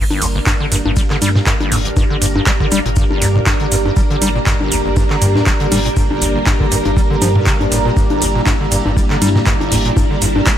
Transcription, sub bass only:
0.22 0.39 G1 medium
0.72 0.81 G1 medium
0.85 1.01 G1 medium
1.22 1.39 G2 loud
1.72 1.89 G1 medium
2.22 2.39 G1 loud
2.72 2.81 G1 medium
2.85 3.01 G1 medium
3.22 3.39 G2 medium
3.72 3.89 G1 loud
4.22 4.39 G1 medium
4.72 4.81 G1 medium
4.85 5.01 G1 medium
5.22 5.39 G2 medium
5.72 5.89 G1 medium
6.22 6.39 G1 loud
6.72 6.81 G1 loud
6.86 7.01 G1 medium
7.22 7.39 G2 loud
7.72 7.89 G1 medium
8.22 8.39 G1 loud
8.72 8.81 G1 medium
8.86 9.01 G1 medium
9.22 9.39 G2 loud
9.72 9.89 G1 medium
10.22 10.39 G1 loud

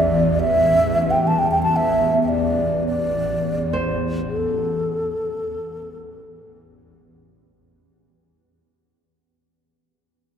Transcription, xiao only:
0.00 0.41 D5 medium
0.40 1.12 E5 medium
1.11 1.29 G5 medium
1.27 1.40 A5 medium
1.39 1.50 G5 medium
1.51 1.62 G5 medium
1.63 1.78 A5 medium
1.76 2.22 E5 medium
2.22 2.30 E5 medium
2.29 2.87 D5 medium
2.87 3.97 D5 medium
4.30 6.57 A4 medium

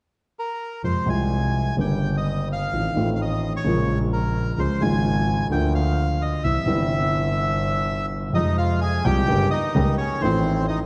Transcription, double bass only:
0.84 1.04 F2 soft
1.08 1.75 C2 medium
1.79 2.68 G1 medium
2.72 2.92 A1 soft
2.96 3.62 A1 medium
3.66 4.54 A#1 medium
4.58 4.78 C#2 soft
4.81 5.48 G#1 medium
5.52 6.40 D2 medium
6.44 6.64 C2 soft
6.67 8.26 G1 medium
8.34 9.01 F2 medium
9.05 9.25 C2 medium
9.29 9.48 G1 medium
9.76 9.95 C#2 medium
10.22 10.86 A1 medium

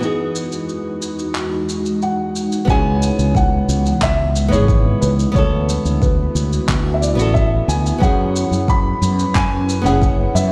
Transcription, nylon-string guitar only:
0.00 2.63 E3 medium
0.00 2.64 B3 medium
0.00 2.65 D#4 medium
0.00 2.65 F#4 medium
0.05 2.66 G#4 medium
2.65 4.47 B3 medium
2.65 4.48 C#4 medium
2.69 4.49 E4 medium
2.69 4.50 G#4 loud
4.48 5.29 B3 medium
4.48 5.30 D#4 medium
4.52 5.31 E4 medium
4.52 5.32 G#4 loud
5.32 7.13 B3 loud
5.32 7.15 E4 medium
5.36 7.16 F#4 medium
5.36 7.17 A4 loud
7.15 7.96 B3 medium
7.15 7.97 E4 medium
7.15 7.98 F#4 medium
7.22 7.99 A4 loud
7.98 9.80 B3 medium
7.98 9.81 C#4 medium
8.03 9.82 E4 medium
8.03 9.83 G#4 loud
9.82 10.51 B3 medium
9.82 10.51 C#4 medium
9.86 10.51 E4 medium
9.86 10.51 G#4 loud

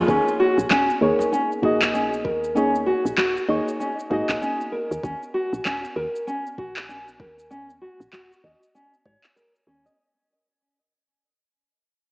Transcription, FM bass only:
0.09 0.20 D#2 loud
0.58 0.65 A#1 medium
0.70 0.91 D#1 loud
1.01 1.12 D#2 medium
1.63 2.27 A#1 medium
2.25 2.93 D#2 loud
3.05 3.13 A#1 medium
3.18 3.39 D#1 loud
3.49 3.60 D#2 medium
4.11 4.22 G#2 medium
4.29 4.36 A#1 loud
4.91 4.98 D#2 medium
5.04 5.14 D#2 medium
5.53 5.60 A#1 medium
5.65 5.86 D#1 loud
5.96 6.07 D#2 medium
6.58 7.21 A#1 medium
7.20 7.88 D#2 loud
8.00 8.07 A#1 medium
8.12 8.33 D#1 medium
8.44 8.55 D#2 medium
9.05 9.16 G#2 medium
9.67 9.88 D#2 medium

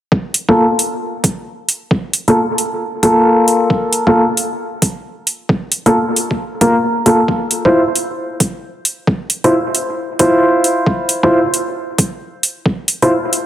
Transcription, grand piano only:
0.49 0.63 A#3 medium
0.49 0.63 F4 medium
0.49 0.63 A4 medium
2.28 2.35 A#3 medium
2.28 2.35 F4 medium
2.28 2.35 A4 medium
3.03 4.03 A#3 medium
3.03 4.03 F4 medium
3.03 4.03 A4 loud
4.07 4.21 A#3 medium
4.07 4.21 F4 medium
4.07 4.21 A4 medium
5.86 5.93 A#3 medium
5.86 5.93 F4 medium
5.86 5.93 A4 medium
6.61 6.74 A#3 medium
6.61 6.74 F4 medium
6.61 6.74 A#4 medium
7.06 7.19 A#3 medium
7.06 7.19 F4 medium
7.06 7.19 A4 medium
7.65 7.79 E4 medium
7.65 7.79 F4 medium
7.65 7.79 C5 medium
9.44 9.51 E4 medium
9.44 9.51 F4 medium
9.44 9.51 C5 medium
10.19 11.20 E4 medium
10.19 11.20 F4 medium
10.19 11.20 C5 loud
11.23 11.37 E4 medium
11.23 11.37 F4 medium
11.23 11.37 C5 medium
13.02 13.10 E4 medium
13.02 13.10 F4 medium
13.02 13.10 C5 medium

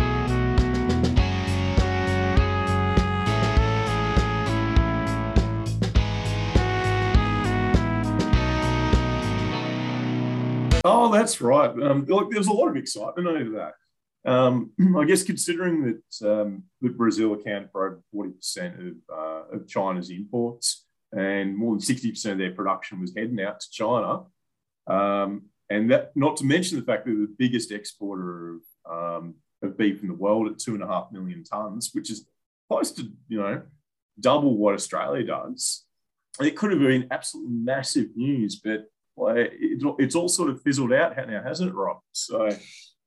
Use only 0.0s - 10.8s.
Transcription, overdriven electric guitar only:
0.00 1.16 B2 medium
0.00 1.15 F#3 medium
0.00 1.17 B3 medium
0.00 1.18 A4 medium
1.16 3.25 F#3 medium
1.16 3.26 C#4 medium
1.16 3.26 F#4 medium
1.20 3.29 G#4 medium
3.26 5.64 A2 medium
3.26 5.65 C#4 medium
3.26 5.65 E4 loud
3.26 5.66 A4 medium
5.95 8.32 G#3 medium
5.95 8.36 B3 medium
5.95 8.34 G#4 loud
8.33 10.70 B2 medium
8.33 10.71 D#3 medium
8.33 10.71 F#3 loud
8.33 10.71 B3 medium
8.33 10.72 D#4 loud
8.38 10.72 A4 loud
10.72 10.81 A2 medium

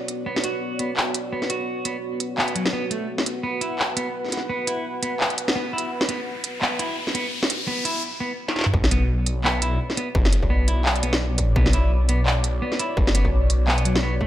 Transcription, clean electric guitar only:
0.26 0.42 B3 medium
0.44 0.78 F#4 medium
0.80 0.91 B3 medium
1.33 1.49 B3 medium
1.50 1.84 F#4 medium
1.85 1.96 B3 medium
2.38 2.54 B3 medium
2.55 2.67 F#3 medium
2.73 2.84 B3 loud
2.91 3.07 A3 medium
3.43 3.60 B3 medium
3.61 3.78 E4 medium
3.97 4.08 B3 medium
4.50 4.66 B3 medium
4.67 4.84 E4 medium
5.03 5.14 B3 medium
5.55 5.72 B3 medium
5.73 5.90 E4 medium
6.09 6.20 B3 medium
6.62 6.78 B3 medium
6.79 6.96 E4 medium
7.15 7.26 B3 medium
7.68 7.84 B3 medium
7.85 8.02 E4 medium
8.20 8.32 B3 medium
8.92 9.02 B3 medium
9.44 9.60 B3 medium
9.62 9.79 E4 medium
9.97 10.08 B3 medium
10.50 10.66 B3 medium
10.68 10.85 E4 medium
11.03 11.14 B3 medium
11.56 11.72 B3 medium
11.74 11.91 E4 medium
12.09 12.20 B3 medium
12.62 12.78 B3 medium
12.80 12.96 E4 medium
13.15 13.26 B3 medium
13.68 13.84 B3 medium
13.85 13.96 F#3 medium
14.03 14.14 B3 loud
14.21 14.27 A3 medium

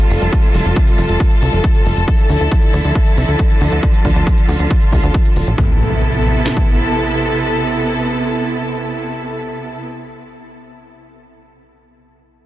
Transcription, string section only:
0.00 2.04 C3 medium
0.00 2.04 G3 medium
0.00 2.04 F4 medium
0.00 5.54 A4 medium
2.08 5.55 D3 medium
2.08 5.55 F3 medium
2.08 3.81 E4 medium
3.83 5.56 F4 medium
5.58 9.84 C3 medium
5.58 9.84 B3 medium
5.58 9.84 E4 medium
5.58 9.84 A4 medium

